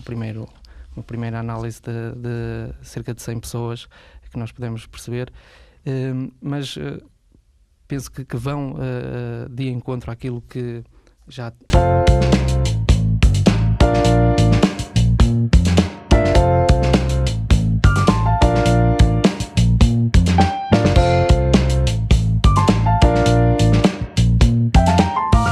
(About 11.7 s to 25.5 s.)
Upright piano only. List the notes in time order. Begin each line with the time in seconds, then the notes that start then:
11.74 C4 F4 A4 C5 F5
13.80 D4 F4 A#4 D5 F5
16.11 D4 F4 A#4 D5 E5
16.34 C4 F4 A4 C5 F5
17.84 D6 F6
17.96 D6
18.08 A5 C6
18.26 F5 A5
18.41 D4 F4 A#4 D5 F5
20.38 G5
20.72 D4 F4 A#4 D5 F5
20.95 C4 F4 A4 C5 F5
22.45 D6
22.57 A5 C6
22.86 F5 A5
23.02 D4 F4 A#4 D5 F5
24.76 E5 G5
24.87 F5 A5
24.99 G5 A#5
25.16 A5 C6
25.33 F5 A#5 D6
25.46 D6 F6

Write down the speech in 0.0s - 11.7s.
primeiro, uma primeira análise de, de cerca de 100 pessoas que nós podemos perceber, uh, mas uh, penso que, que vão uh, de encontro àquilo que já